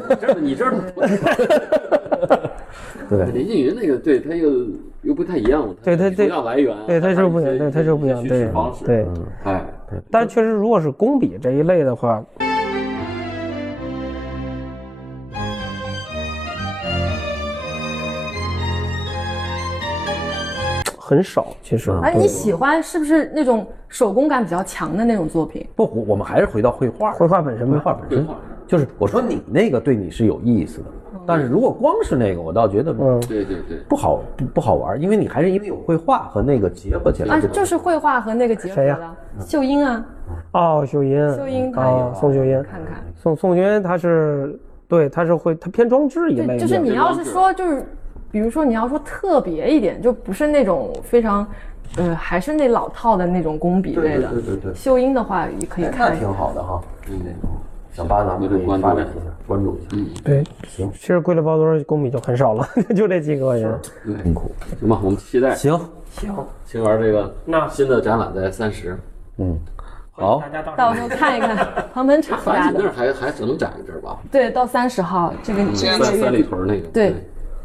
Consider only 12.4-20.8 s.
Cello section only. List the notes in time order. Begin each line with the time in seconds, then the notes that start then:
Already playing: A4
12.74 G4
12.99 F4
13.25 E4
13.51 D4
13.78 C4
15.34 G#2
15.59 G2
15.84 G2
16.09 D#2
16.47 F2
16.59 G2
16.84 F2
17.09 D#2
17.34 D2
17.60 D#2
18.34 F2
19.08 F2
19.82 E2
20.56 F2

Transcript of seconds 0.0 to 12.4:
这你这儿对林静云那个，对他又又不太一样了，对它对同样来源，对它是不一样对它是不一样对对，哎，但确实，如果是工笔这一类的话，